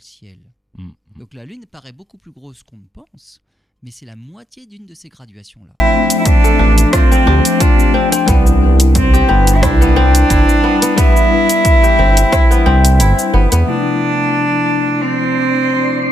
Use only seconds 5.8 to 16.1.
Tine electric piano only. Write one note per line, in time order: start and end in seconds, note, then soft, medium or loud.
5.80 7.25 F3 medium
5.80 7.26 A3 medium
5.80 7.27 C4 medium
5.80 7.28 D4 medium
5.80 8.30 E5 medium
7.25 8.23 F3 medium
7.25 8.24 A3 medium
7.25 8.24 C4 medium
7.25 8.25 D4 medium
7.25 8.25 G4 medium
8.25 9.58 G3 loud
8.25 9.59 D4 medium
8.25 9.58 B4 medium
8.30 9.60 E4 loud
9.61 10.93 G3 medium
9.61 10.94 D4 medium
9.61 10.93 B4 medium
9.65 10.95 E4 medium
10.95 12.61 G3 medium
10.95 12.63 D4 medium
10.95 12.63 E4 loud
10.95 12.62 B4 medium
13.65 16.11 C3 medium
13.65 16.11 F3 medium
13.65 16.11 A3 medium
13.65 16.11 D4 medium
13.69 16.11 E4 medium